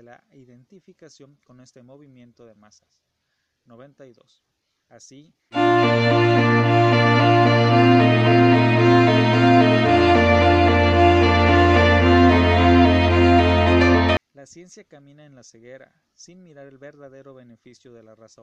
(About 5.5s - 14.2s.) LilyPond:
<<
  \new Staff \with { instrumentName = "Violin" } { \time 4/4 \key bes \major \tempo 4 = 111 f''8 d''8 f''8 d''8 f''8 d''8 f''8 d''8 | f''8 ees''8 f''8 ees''8 f''8 ees''8 f''8 ees''8 | f''8 d''8 f''8 d''8 f''8 d''8 f''8 d''8 | f''8 ees''8 f''8 ees''8 f''8 ees''8 ees''16 d''8 ees''16 | }
  \new Staff \with { instrumentName = "Violin" } { \time 4/4 \key bes \major f'8 d'8 f'8 d'8 f'8 d'8 f'8 d'8 | f'8 ees'8 f'8 ees'8 f'8 ees'8 f'8 ees'8 | f'8 d'8 f'8 d'8 f'8 d'8 f'8 d'8 | f'8 ees'8 f'8 ees'8 f'8 ees'8 f'8 ees'8 | }
  \new Staff \with { instrumentName = "Viola" } { \time 4/4 \key bes \major d'8 bes8 d'8 bes8 d'8 bes8 d'8 bes8 | c'8 a8 c'8 a8 c'8 a8 c'8 a8 | d'8 bes8 d'8 bes8 d'8 bes8 d'8 bes8 | c'8 a8 c'8 a8 c'8 a8 c'8 a8 | }
  \new Staff \with { instrumentName = "Cello" } { \clef bass \time 4/4 \key bes \major bes,1~ | bes,1 | f,1~ | f,2.~ f,8 r8 | }
>>